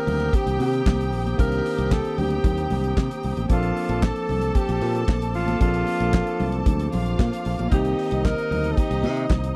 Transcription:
Already playing: D#3 A#3 C4 D4 G4 A#4 C5 G5 A#5 D#6
0.07 D2, open hi-hat, low conga
0.20 closed hi-hat
0.33 G4, kick, closed hi-hat, muted conga
0.46 C2, closed hi-hat
0.60 C3 G4, open hi-hat, muted conga
0.73 closed hi-hat
0.86 C2, kick, snare, clap, high conga
1.01 closed hi-hat
1.13 A#1, open hi-hat
1.26 closed hi-hat, high conga
1.37 C2 D#3 A#3 C4 D4 G4 A#4, kick, closed hi-hat, muted conga
1.52 closed hi-hat
1.66 open hi-hat, muted conga
1.78 C2, closed hi-hat
1.91 A4, kick, snare, clap, high conga
2.05 closed hi-hat
2.18 D2 G4, open hi-hat, low conga
2.30 closed hi-hat
2.44 D#2, kick, closed hi-hat, muted conga, low conga
2.57 closed hi-hat
2.70 C2, open hi-hat, muted conga, low conga
2.84 closed hi-hat
2.97 C3, kick, snare, clap, high conga
3.11 closed hi-hat
3.23 C2, open hi-hat
3.37 A1, closed hi-hat, high conga
3.49 A#1 F3 A#3 C4 D4 F4 A4 A5 D6, kick, closed hi-hat, muted conga
3.63 closed hi-hat
3.77 open hi-hat
3.89 A#1, closed hi-hat
4.03 A4, kick, snare, clap, high conga
4.16 closed hi-hat
4.29 C2, open hi-hat, low conga
4.41 closed hi-hat
4.55 G4, kick, closed hi-hat, muted conga
4.69 A#1, closed hi-hat
4.82 A#2, open hi-hat, muted conga
4.95 closed hi-hat
5.08 A#1, kick, snare, clap, high conga
5.22 closed hi-hat
5.34 A1 F4, open hi-hat
5.48 closed hi-hat, high conga
5.59 A#1 F3 A#3 C4 D4 F4 G#4, kick, closed hi-hat, muted conga
5.68 A4
5.74 closed hi-hat
5.87 open hi-hat, muted conga
6.00 A#1, closed hi-hat
6.13 kick, snare, clap, high conga
6.27 closed hi-hat
6.40 C2, open hi-hat, low conga
6.52 closed hi-hat
6.66 D2, kick, closed hi-hat, muted conga, low conga
6.79 closed hi-hat
6.92 A#1 F4 F5, open hi-hat, muted conga, low conga
7.06 closed hi-hat
7.19 A#2, kick, snare, clap, high conga
7.33 closed hi-hat
7.45 A#1, open hi-hat
7.59 A#1, closed hi-hat, high conga
7.70 C2 D#3 A#3 C4 D#4 G4 C5 D#5 A#5 D#6, kick, closed hi-hat, muted conga
7.85 closed hi-hat
7.99 open hi-hat
8.11 C2, closed hi-hat
8.25 A#4, kick, snare, clap, high conga
8.38 closed hi-hat
8.51 D2, open hi-hat, low conga
8.64 closed hi-hat
8.71 A4
8.77 G4, kick, closed hi-hat, muted conga
8.91 C2, closed hi-hat
9.03 C3, open hi-hat, muted conga
9.17 closed hi-hat
9.30 C2, kick, snare, clap, high conga
9.44 closed hi-hat

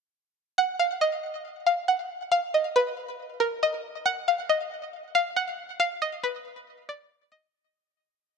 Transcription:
0.58 F#5
0.79 F5
1.01 D#5
1.67 F5
1.88 F#5
2.32 F5
2.54 D#5
2.76 B4
3.40 A#4
3.63 D#5
4.06 F#5
4.28 F5
4.49 D#5
5.15 F5
5.36 F#5
5.80 F5
6.02 D#5
6.24 B4
6.89 D5
7.32 D#5

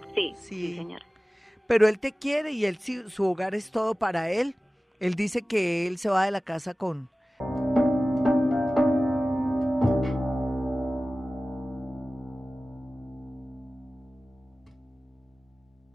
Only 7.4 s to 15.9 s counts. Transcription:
Already playing: C2 C3 C4 D#4 D5
7.76 C4 D#4 D5
8.25 C4 D#4 D5 G5
8.51 F5
8.76 C4 D#4 D5 D#5
9.81 C2 C4 D#4
9.85 D5

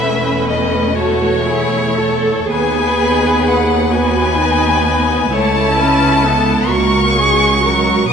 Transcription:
Already playing: E1 E2 A3 C#4 B4 E5
0.48 D#5
0.96 F#4 A4 C#5
1.46 E4 G#4
1.98 A4
2.48 D#2 B3 G#4 B4 G#5
3.47 F#5
3.91 B3 F#4 B4 G#5
4.38 D#4
4.85 D#4
5.32 C#2 A3 E4 C#5 A5
5.76 C#4 B4
6.21 B3 A4
6.69 C#2 A#3 F#4 A#4 C#6
7.14 G#3 G#4
7.62 F#3 A#4
8.07 B1 B4

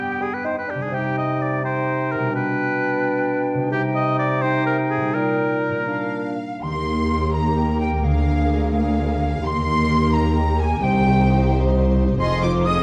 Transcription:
Already playing: G2 G3 B3 D4 G4 G5
0.21 G3 G#4
0.34 B4
0.45 D#4 C5
0.59 B4
0.68 D4 G4
0.74 C3
0.79 G3 G#4
0.83 D#4
0.88 C3 G4
0.92 D#4 G4 G5
1.18 D#5
1.42 D5
1.63 D#4 C5 G5
2.12 B2 A#4
2.19 G3
2.24 D4
2.28 G4
2.33 B2 D4 B4 G5
3.54 C3
3.59 G3
3.63 D#4
3.67 G4
3.72 C3 D#4 G4 G5
3.95 D#5
4.19 D5
4.42 D#4 C5 G5
4.66 A#4
4.90 G#4
4.97 A#2
5.01 G3
5.06 D#4
5.10 G4 A#4
5.14 A#2 D#4 G5
5.71 A#2
5.75 A#3
5.80 D4
5.84 F4
5.88 A#2 D4 F5
6.62 D#2 D#3 A#3 G4 A#4 C6
6.87 D#4
7.10 A#4
7.33 D#5 A#5
7.57 G5
7.80 A#4 G5
8.03 D2 D3 G#4 F5
8.27 A#3
8.50 G#4
8.73 A#4 F5
8.96 F5
9.20 G#4
9.43 D#2 D#3 A#3 G4 A#4 C6
9.67 D#4
9.90 A#4
10.13 D#5 A#5
10.37 G5
10.59 A#4 G#5
10.82 C2 C3 D#4 C5 G5
11.05 C4
11.29 G4
11.52 C5
11.75 D#5
11.97 G4
12.20 F1 F2 F4 G#4 D#5 C6
12.42 C4 D#4 F4 C5 D6
12.65 F4 G#4 D#5 D#6

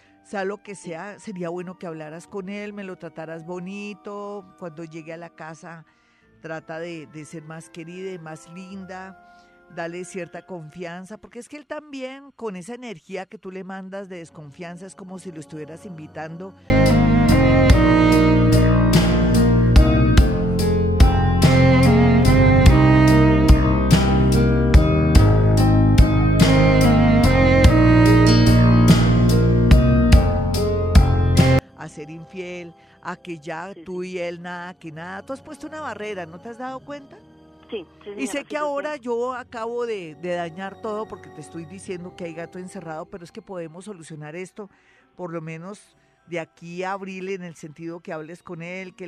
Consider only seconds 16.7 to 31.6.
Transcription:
Already playing: G#1 G#2 D#3 C4 D#4
16.86 A#3 C4, closed hi-hat
17.29 F1 C4 D#4, closed hi-hat
17.70 A#1 A#2 D#4, kick, closed hi-hat
18.10 A#3, closed hi-hat
18.52 A#1 D#4, closed hi-hat
18.93 F3, snare, closed hi-hat
19.34 A#3, closed hi-hat
19.76 C2 D#4, kick, closed hi-hat
20.17 F1 F2, kick, closed hi-hat
20.59 G#3, closed hi-hat
21.00 F1 C4, kick, closed hi-hat
21.42 C3 C4, snare, closed hi-hat
21.83 G#3 A#3, closed hi-hat
22.25 G1 C4, closed hi-hat
22.66 C2 C3 D#4, kick, closed hi-hat
23.08 A#3, closed hi-hat
23.48 C2 D#4, kick, closed hi-hat
23.91 G3, snare, closed hi-hat
24.32 A#3, closed hi-hat
24.74 D#2 D#4, kick, closed hi-hat
25.15 G#1 G#2, kick, closed hi-hat
25.57 C4, closed hi-hat
25.98 G#1 D#4, kick, closed hi-hat
26.40 D#3 C4, snare, closed hi-hat
26.81 A#3 C4, closed hi-hat
27.23 F1 C4 D#4, closed hi-hat
27.64 A#1 A#2 D#4, kick, closed hi-hat
28.05 G#3, closed hi-hat
28.26 A#3
28.46 A#1 D#4, closed hi-hat
28.88 F3, snare, closed hi-hat
29.29 A#3, closed hi-hat
29.71 C2 D#4, kick, closed hi-hat
30.12 F1 F2, kick, closed hi-hat
30.54 G#3, closed hi-hat
30.95 F1 C4, kick, closed hi-hat
31.37 C3 C4, snare, closed hi-hat

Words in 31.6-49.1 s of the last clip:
a ser infiel, a que ya tú y él nada, que nada. Tú has puesto una barrera, ¿no te has dado cuenta? Sí, y sé que ahora yo acabo de, de dañar todo porque te estoy diciendo que hay gato encerrado, pero es que podemos solucionar esto, por lo menos de aquí a abril en el sentido que hables con él, que